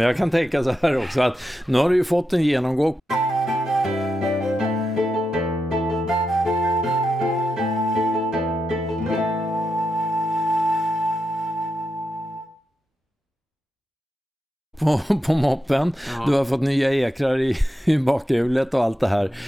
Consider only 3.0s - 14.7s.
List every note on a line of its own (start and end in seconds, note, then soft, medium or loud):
3.09 3.83 C3 medium
3.09 3.46 E4 medium
3.09 3.47 G4 medium
3.09 3.47 C5 medium
3.09 3.46 E5 medium
3.09 3.47 G5 medium
3.09 3.15 C6 medium
3.14 3.31 A5 medium
3.30 3.47 G5 medium
3.47 4.07 C4 soft
3.47 3.66 E4 soft
3.47 4.07 E4 soft
3.47 4.07 G4 soft
3.47 3.65 C5 soft
3.47 3.66 E5 soft
3.47 3.65 G5 soft
3.47 3.65 A5 medium
3.66 3.84 E4 soft
3.66 3.84 C5 soft
3.66 3.84 G5 soft
3.66 3.86 G5 medium
3.84 4.57 G2 medium
3.84 4.21 E4 medium
3.84 4.22 G4 medium
3.84 4.21 C5 medium
3.84 4.20 E5 medium
3.84 4.22 E5 medium
3.84 4.21 G5 medium
4.21 4.51 C4 soft
4.21 4.52 E4 soft
4.21 4.41 E4 medium
4.21 4.52 G4 soft
4.21 4.41 C5 medium
4.21 4.40 D5 medium
4.21 4.40 E5 medium
4.21 4.39 G5 medium
4.41 4.59 E4 soft
4.41 4.58 C5 soft
4.41 4.59 C5 medium
4.41 4.59 G5 soft
4.59 5.31 A2 medium
4.59 4.96 E4 medium
4.59 4.96 A4 medium
4.59 4.97 C5 medium
4.59 4.95 E5 medium
4.59 4.66 G5 medium
4.59 4.96 A5 medium
4.65 5.31 E5 medium
4.96 5.56 C4 soft
4.96 5.15 E4 medium
4.96 5.56 E4 soft
4.96 5.56 A4 soft
4.96 5.14 A4 medium
4.96 5.15 E5 soft
4.96 5.13 A5 soft
5.14 5.32 E4 soft
5.14 5.32 A4 soft
5.14 5.33 A5 soft
5.33 6.06 E2 medium
5.33 5.70 E4 medium
5.33 5.71 A4 medium
5.33 5.71 C5 medium
5.33 5.70 E5 medium
5.33 5.71 A5 medium
5.70 6.01 C4 soft
5.70 6.01 E4 soft
5.70 5.90 E4 medium
5.70 6.01 A4 soft
5.70 5.89 A4 medium
5.70 5.90 E5 medium
5.70 5.88 A5 medium
5.90 6.09 E4 soft
5.90 6.06 A4 soft
5.90 6.08 A5 soft
6.07 6.80 F2 medium
6.07 6.44 A4 medium
6.07 6.45 C5 medium
6.07 6.45 F5 medium
6.07 6.26 A5 medium
6.28 6.45 G5 medium
6.45 7.05 C4 soft
6.45 7.05 F4 soft
6.45 6.64 A4 medium
6.45 7.06 A4 soft
6.45 6.63 C5 soft
6.45 6.62 F5 medium
6.45 6.81 A5 medium
6.63 6.82 C5 soft
6.63 6.82 F5 soft
6.83 7.56 C3 medium
6.83 7.18 A4 medium
6.83 7.19 C5 medium
6.83 7.19 F5 medium
6.83 7.05 A5 medium
7.03 7.24 G5 medium
7.19 7.51 C4 soft
7.19 7.51 F4 soft
7.19 7.38 A4 medium
7.19 7.51 A4 medium
7.19 7.38 C5 medium
7.19 7.37 F5 medium
7.19 7.58 A5 medium
7.38 7.55 C5 soft
7.38 7.56 F5 soft
7.56 8.31 A2 medium
7.56 7.94 E4 medium
7.56 7.95 A4 medium
7.56 7.94 C5 medium
7.56 7.94 E5 medium
7.56 7.71 G#5 medium
7.56 7.95 A5 medium
7.71 8.29 A5 medium
7.95 8.55 C4 soft
7.95 8.14 E4 soft
7.95 8.56 E4 soft
7.95 8.13 A4 medium
7.95 8.55 A4 soft
7.95 8.14 E5 soft
7.95 8.13 A5 medium
8.14 8.32 E4 soft
8.14 8.32 A4 soft
8.14 8.32 A5 medium
8.32 9.05 E2 medium
8.32 8.69 E4 medium
8.32 8.69 A4 medium
8.32 8.70 C5 medium
8.32 8.68 E5 medium
8.32 8.70 A5 medium
8.69 9.00 C4 soft
8.69 8.89 E4 medium
8.69 9.00 E4 soft
8.69 8.88 A4 medium
8.69 9.00 A4 soft
8.69 8.88 E5 medium
8.69 8.88 A5 medium
8.89 9.08 E4 soft
8.89 9.06 A4 soft
8.89 9.07 A5 soft
8.98 12.32 A2 soft
8.98 12.35 E3 soft
9.06 12.39 C4 soft
9.06 9.17 E4 soft
9.06 12.56 C5 medium
9.06 12.59 E5 medium
9.06 12.41 A5 medium
9.10 12.60 E4 medium
9.10 12.62 A4 medium
9.10 12.47 A4 soft
9.10 12.63 A5 medium
9.18 12.51 E5 medium